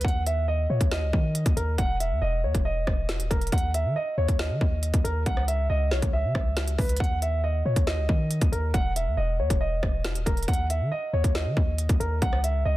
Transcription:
0.01 0.67 D#2 loud
0.01 0.22 F#5 loud
0.01 kick loud
0.01 closed hi-hat medium
0.08 closed hi-hat medium
0.27 0.44 E5 medium
0.27 closed hi-hat medium
0.48 0.66 D#5 medium
0.70 0.80 A#2 loud
0.70 0.88 C#5 medium
0.81 1.04 D#2 loud
0.81 kick loud
0.81 closed hi-hat medium
0.92 1.53 D#5 medium
0.92 snare loud
1.02 1.13 C#2 loud
1.13 1.45 D#3 loud
1.13 kick loud
1.35 closed hi-hat medium
1.46 1.56 D#2 loud
1.46 kick loud
1.46 closed hi-hat medium
1.57 1.78 D#2 loud
1.57 1.74 A#4 medium
1.57 closed hi-hat medium
1.78 2.13 E1 loud
1.78 1.96 F#5 loud
1.78 kick loud
1.78 closed hi-hat medium
2.00 2.18 E5 medium
2.00 closed hi-hat medium
2.11 2.21 E2 loud
2.22 2.45 E1 loud
2.22 2.39 D#5 medium
2.44 2.54 E2 loud
2.44 2.62 C#5 medium
2.55 2.86 E1 loud
2.55 kick loud
2.55 closed hi-hat medium
2.65 3.27 D#5 medium
2.87 3.21 E1 loud
2.87 kick medium
2.87 cross-stick medium
3.09 snare loud
3.09 closed hi-hat medium
3.20 3.30 D#1 loud
3.20 closed hi-hat medium
3.30 3.52 E1 loud
3.30 3.48 A#4 medium
3.30 kick medium
3.30 closed hi-hat medium
3.41 closed hi-hat soft
3.47 closed hi-hat medium
3.52 3.86 D#2 loud
3.52 3.70 F#5 loud
3.52 kick loud
3.52 closed hi-hat medium
3.58 closed hi-hat medium
3.74 3.92 E5 medium
3.74 closed hi-hat medium
3.85 3.95 D#3 loud
3.96 4.14 D#5 medium
4.18 4.28 D#2 loud
4.18 4.35 C#5 medium
4.28 4.52 D#2 loud
4.28 kick medium
4.28 closed hi-hat medium
4.39 5.01 D#5 medium
4.39 snare loud
4.50 4.60 D#3 loud
4.61 4.92 D#2 loud
4.61 kick medium
4.83 closed hi-hat medium
4.94 5.04 D#2 loud
4.94 kick loud
4.94 closed hi-hat medium
5.04 5.25 D#2 loud
5.04 5.22 A#4 medium
5.04 closed hi-hat medium
5.26 5.68 C#2 loud
5.26 5.44 F#5 loud
5.26 kick loud
5.26 closed hi-hat medium
5.37 cross-stick medium
5.48 5.66 E5 medium
5.48 closed hi-hat medium
5.70 5.93 C#2 loud
5.70 5.87 D#5 medium
5.91 6.02 B1 loud
5.91 6.09 C#5 medium
5.91 snare medium
6.02 6.26 C#2 loud
6.02 kick medium
6.02 closed hi-hat medium
6.13 6.75 E5 medium
6.24 6.34 C#3 loud
6.35 6.77 C#2 loud
6.35 kick loud
6.35 cross-stick medium
6.57 snare loud
6.57 closed hi-hat medium
6.68 closed hi-hat medium
6.78 6.99 C#2 loud
6.78 6.96 B4 medium
6.78 kick loud
6.78 open hi-hat medium
6.89 closed hi-hat medium
6.97 7.63 D#2 loud
6.97 7.18 F#5 loud
6.97 kick loud
6.97 closed hi-hat medium
7.04 closed hi-hat medium
7.22 7.40 E5 medium
7.22 closed hi-hat medium
7.44 7.61 D#5 medium
7.65 7.76 A#2 loud
7.65 7.83 C#5 medium
7.76 7.99 D#2 loud
7.76 kick medium
7.76 closed hi-hat medium
7.87 8.49 D#5 medium
7.87 snare loud
7.98 8.08 C#2 loud
8.09 8.40 D#3 loud
8.09 kick loud
8.31 closed hi-hat medium
8.41 8.52 D#2 loud
8.41 kick loud
8.41 closed hi-hat medium
8.52 8.73 D#2 loud
8.52 8.70 A#4 medium
8.52 closed hi-hat medium
8.74 9.08 E1 loud
8.74 8.92 F#5 loud
8.74 kick loud
8.74 closed hi-hat medium
8.96 9.14 E5 medium
8.96 closed hi-hat medium
9.07 9.17 E2 loud
9.17 9.41 E1 loud
9.17 9.35 D#5 medium
9.39 9.50 E2 medium
9.39 9.57 C#5 medium
9.50 9.81 E1 loud
9.50 kick medium
9.50 closed hi-hat medium
9.61 10.22 D#5 medium
9.83 10.17 E1 loud
9.83 kick loud
9.83 cross-stick medium
10.05 snare loud
10.05 closed hi-hat medium
10.15 10.26 D#1 loud
10.15 closed hi-hat medium
10.26 10.47 E1 loud
10.26 10.44 A#4 medium
10.26 kick loud
10.26 closed hi-hat medium
10.37 closed hi-hat soft
10.43 closed hi-hat medium
10.48 10.82 D#2 loud
10.48 10.66 F#5 loud
10.48 kick loud
10.48 closed hi-hat medium
10.54 closed hi-hat medium
10.70 10.88 E5 medium
10.70 closed hi-hat medium
10.81 10.91 D#3 loud
10.92 11.09 D#5 medium
11.13 11.24 D#2 loud
11.13 11.31 C#5 medium
11.24 11.47 D#2 loud
11.24 kick loud
11.24 closed hi-hat medium
11.35 11.96 D#5 medium
11.35 snare loud
11.46 11.56 D#3 loud
11.57 11.88 D#2 loud
11.57 kick loud
11.78 closed hi-hat medium
11.89 12.00 D#2 loud
11.89 kick loud
11.89 closed hi-hat medium
12.00 12.21 D#2 loud
12.00 12.18 A#4 medium
12.00 closed hi-hat medium
12.22 12.64 C#2 loud
12.22 12.40 F#5 loud
12.22 kick loud
12.22 closed hi-hat medium
12.33 cross-stick medium
12.44 12.61 E5 medium
12.44 closed hi-hat medium
12.65 12.77 C#2 loud
12.65 12.77 D#5 medium

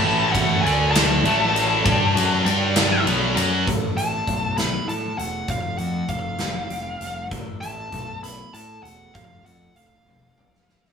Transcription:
0.00 0.60 A1 medium
0.00 0.63 A2 medium
0.00 0.63 E3 medium
0.00 2.43 A3 medium
0.00 0.63 C#4 medium
0.00 0.61 A4 medium
0.00 0.63 C#5 medium
0.00 0.32 A5 loud
0.04 0.63 E3 loud
0.04 0.63 A3 loud
0.32 0.61 F#5 medium
0.32 kick medium
0.32 ride medium
0.61 1.20 D2 loud
0.61 1.22 D3 medium
0.61 1.23 D3 medium
0.61 1.24 A3 loud
0.61 1.23 D4 medium
0.61 1.24 D4 loud
0.61 2.42 A4 medium
0.61 0.91 G#5 medium
0.66 ride medium
0.91 3.00 A5 medium
0.95 snare loud
0.95 ride loud
1.24 1.80 A1 medium
1.24 1.84 A2 medium
1.24 2.44 E3 medium
1.24 1.84 E3 medium
1.24 1.84 A3 medium
1.24 2.44 C#4 medium
1.24 2.44 C#5 medium
1.24 ride medium
1.56 ride medium
1.85 2.13 G2 medium
1.85 2.14 G3 loud
1.85 2.14 D4 loud
1.85 2.14 G4 loud
1.85 kick loud
1.85 ride loud
2.14 2.43 F#2 medium
2.14 2.44 F#3 medium
2.14 2.44 C#4 loud
2.14 2.44 F#4 loud
2.14 ride medium
2.43 3.01 G2 medium
2.43 3.05 D3 medium
2.43 3.04 G3 medium
2.43 3.05 G3 loud
2.43 3.04 D4 medium
2.43 3.04 D4 loud
2.43 3.05 G4 medium
2.43 3.04 G5 medium
2.43 ride medium
2.76 snare loud
2.76 ride loud
3.04 3.34 B1 medium
3.04 3.35 B2 medium
3.04 3.65 E3 medium
3.04 3.35 F#3 medium
3.04 3.65 A3 medium
3.04 3.35 B3 loud
3.04 3.65 C#4 medium
3.04 3.65 A4 medium
3.04 3.65 C#5 medium
3.04 ride medium
3.36 3.64 F#2 loud
3.36 3.65 F#3 medium
3.36 3.65 C#4 medium
3.36 3.65 F#4 loud
3.36 ride medium
3.67 3.91 A1 medium
3.67 4.26 A3 medium
3.67 kick loud
3.67 closed hi-hat medium
3.95 4.20 A1 medium
3.95 4.56 E4 medium
3.95 4.55 A5 medium
3.95 closed hi-hat medium
4.26 4.76 B1 medium
4.26 5.18 A3 medium
4.26 kick medium
4.26 closed hi-hat medium
4.57 5.48 E4 medium
4.57 4.87 B5 medium
4.57 snare loud
4.57 closed hi-hat medium
4.87 5.12 A2 medium
4.87 6.43 A4 medium
4.87 5.17 A5 medium
4.87 closed hi-hat medium
5.18 5.42 E1 medium
5.18 5.77 A3 medium
5.18 5.47 F#5 medium
5.18 closed hi-hat medium
5.48 5.73 F1 medium
5.48 7.00 F3 medium
5.48 5.79 F5 medium
5.48 kick medium
5.48 closed hi-hat medium
5.77 6.03 F2 medium
5.77 6.09 A3 medium
5.77 6.07 F#5 medium
5.77 closed hi-hat medium
6.08 6.33 F1 medium
6.08 7.00 A3 medium
6.08 7.27 F5 medium
6.08 kick medium
6.08 closed hi-hat medium
6.38 6.65 F1 medium
6.38 7.31 G3 medium
6.38 snare medium
6.38 closed hi-hat medium
6.70 6.95 F1 medium
6.70 7.31 G4 medium
6.70 closed hi-hat medium
7.00 7.32 F1 medium
7.00 7.31 A3 medium
7.00 closed hi-hat medium
7.31 7.56 A1 medium
7.31 7.92 A3 medium
7.31 kick medium
7.31 closed hi-hat medium
7.61 7.87 A1 medium
7.61 8.21 E4 medium
7.61 8.20 A5 medium
7.61 closed hi-hat medium
7.92 8.42 B1 medium
7.92 8.84 A3 medium
7.92 kick medium
7.92 closed hi-hat soft
8.22 9.14 E4 medium
8.22 8.53 B5 medium
8.22 closed hi-hat medium
8.53 8.78 A2 medium
8.53 10.09 A4 medium
8.53 8.83 A5 medium
8.53 closed hi-hat medium
8.83 9.08 E1 medium
8.83 9.44 A3 medium
8.83 9.13 F#5 medium
8.83 closed hi-hat soft
9.14 9.39 F1 medium
9.14 10.67 F3 medium
9.14 9.44 F5 medium
9.14 kick medium
9.14 closed hi-hat medium
9.43 9.68 F2 medium
9.43 9.75 A3 medium
9.43 9.74 F#5 medium
9.43 closed hi-hat soft
9.75 10.00 F1 medium
9.75 10.66 A3 medium
9.75 10.93 F5 medium
9.75 closed hi-hat soft
10.05 10.30 F1 medium
10.05 10.93 G3 medium
10.05 high tom soft
10.36 10.61 F1 medium
10.36 10.93 G4 medium
10.36 mid tom medium
10.54 snare medium
10.66 10.91 F1 medium
10.66 10.93 A3 medium
10.66 snare medium
10.85 snare medium

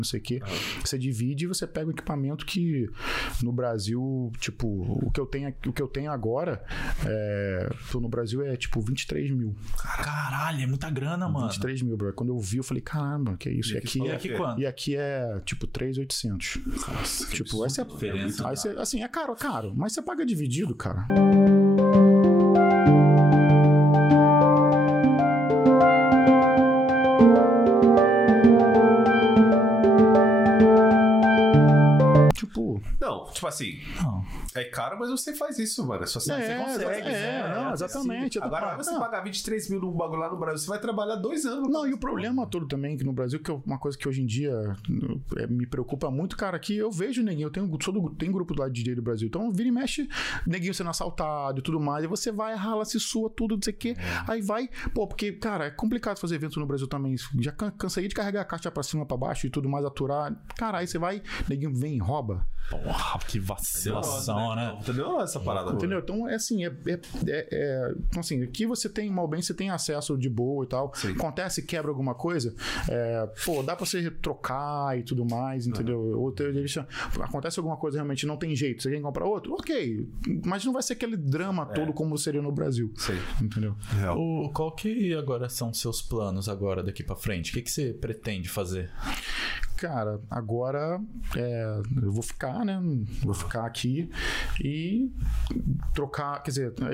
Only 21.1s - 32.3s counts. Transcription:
21.10 21.48 G5 medium
21.16 21.31 G3 medium
21.16 21.63 D5 medium
21.32 21.46 G3 medium
21.47 21.78 G3 medium
21.78 22.09 C5 medium
21.93 22.77 G3 medium
21.93 22.40 D5 medium
22.24 22.55 F4 medium
22.40 22.87 G4 medium
22.55 22.87 F5 medium
22.70 23.02 G5 medium
22.86 23.42 D3 medium
22.86 23.17 D4 medium
23.17 23.31 G5 medium
23.32 23.63 D4 medium
23.32 23.79 G5 medium
23.49 24.04 D3 medium
23.64 23.95 D4 medium
23.94 24.09 G5 medium
24.10 24.93 D4 medium
24.10 24.57 G5 medium
24.41 24.72 C5 medium
24.57 25.03 D5 medium
24.72 24.87 G5 medium
24.88 25.19 G5 medium
25.04 25.35 C4 medium
25.19 25.65 F5 medium
25.50 25.81 A4 medium
25.66 26.11 C4 medium
25.66 26.12 C5 medium
25.81 26.12 F5 medium
26.12 26.26 C4 medium
26.12 26.41 G5 medium
26.27 26.56 C4 medium
26.27 26.74 C5 medium
26.42 26.56 G5 medium
26.57 26.89 C4 medium
26.57 26.88 G5 medium
26.89 27.20 G5 medium
27.04 27.35 C5 medium
27.19 27.75 A#3 loud
27.19 27.51 A4 medium
27.36 27.82 D5 medium
27.66 27.82 G4 medium
27.82 28.37 A#3 medium
27.82 28.29 G4 medium
27.97 28.28 D5 medium
28.28 28.59 A3 medium
28.28 28.58 G5 medium
28.44 29.26 A#3 medium
28.44 28.90 G4 medium
28.60 28.74 G5 medium
28.75 29.06 A4 medium
28.75 29.05 G5 medium
29.06 29.37 G5 medium
29.22 29.53 A4 medium
29.36 29.91 A3 medium
29.52 29.98 D5 medium
29.84 30.14 G4 medium
29.98 30.44 A3 medium
29.98 30.45 A4 medium
30.15 30.45 D5 medium
30.46 30.59 A3 medium
30.46 30.76 G5 medium
30.60 30.90 A3 loud
30.60 31.07 A4 medium
30.77 30.90 G5 medium
30.91 31.22 A3 medium
30.91 31.21 G5 medium
31.23 31.53 G5 medium
31.38 31.68 A4 medium
31.53 32.08 D3 medium
31.53 31.84 D4 medium
31.68 32.15 G5 medium
32.00 32.30 C5 medium
32.15 32.31 D3 medium
32.15 32.31 D5 medium

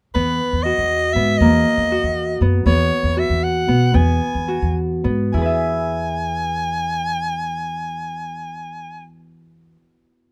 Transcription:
0.14 0.38 E2 medium
0.14 1.15 B3 medium
0.14 0.65 B4 medium
0.53 0.76 E2 medium
0.63 1.91 F#4 medium
0.63 1.14 D#5 medium
0.78 1.13 E2 medium
1.13 1.39 G#2 medium
1.13 1.47 B3 medium
1.13 1.39 E5 medium
1.38 1.64 E2 medium
1.38 2.48 A#3 medium
1.38 2.39 D#5 medium
1.77 2.01 E2 medium
1.92 3.16 F#4 medium
2.03 2.38 E2 medium
2.41 2.64 F#2 medium
2.41 2.66 B3 medium
2.66 2.89 E2 medium
2.66 3.68 B3 medium
2.66 3.20 C#5 medium
3.03 3.27 E2 medium
3.17 4.48 F#4 medium
3.17 3.45 E5 medium
3.29 3.65 E2 medium
3.43 3.97 F#5 medium
3.68 3.92 B2 medium
3.68 3.93 B3 medium
3.94 4.19 E2 medium
3.94 5.04 B3 medium
3.94 4.76 G#5 medium
4.34 4.60 E2 medium
4.48 6.92 F#4 medium
4.62 5.01 E2 medium
5.04 5.31 G#2 medium
5.04 8.15 B3 medium
5.33 9.75 E2 medium
5.33 9.75 E4 medium
5.33 9.05 G#5 medium
5.37 9.77 G#4 medium
5.42 9.79 B4 medium
5.46 9.81 E5 medium

